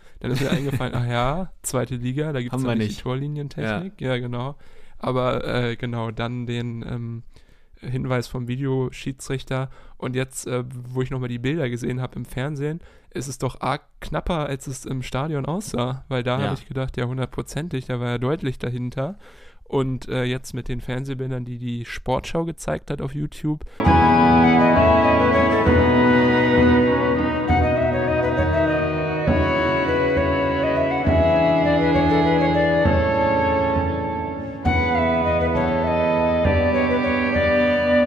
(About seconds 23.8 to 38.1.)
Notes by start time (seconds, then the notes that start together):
23.84 E2 B3 E4 G#5, frame drum
24.44 F#5
24.60 D#5
24.75 A2 C#4 E4 E5, frame drum
25.05 D#5
25.19 B4
25.33 C#5, frame drum
25.51 A4
25.65 B2 B3 D#4 B4, frame drum
26.56 B3, frame drum
26.88 C#4
27.17 D#4, frame drum
27.47 B2 D#4 F#5, frame drum
27.63 D#5
27.77 E5
27.93 C#5
28.08 D#5
28.23 B4
28.37 D#3 F#4 C#5, frame drum
28.53 E5
28.67 D#5
29.27 C#3 E4 C#5, frame drum
29.87 B4
30.16 E4 C#5, frame drum
30.63 D#5
30.77 E5
30.91 F#5
31.05 E3 D4 G#4 E5, frame drum
31.65 D5
31.80 B4
31.94 C#5, frame drum
32.10 A4
32.23 B4
32.40 C#5
32.54 D5
32.84 A2 C#4 A4 C#5, frame drum
33.76 frame drum
34.65 E2 B3 B4 F#5, frame drum
34.95 E5 F5
35.25 D#5
35.40 B4
35.55 A4 C#5, frame drum
35.84 D#5 E5
36.45 G2 B3 G4 D5, frame drum
36.73 C#5
36.90 B4
37.03 C#5
37.33 B3 D5, frame drum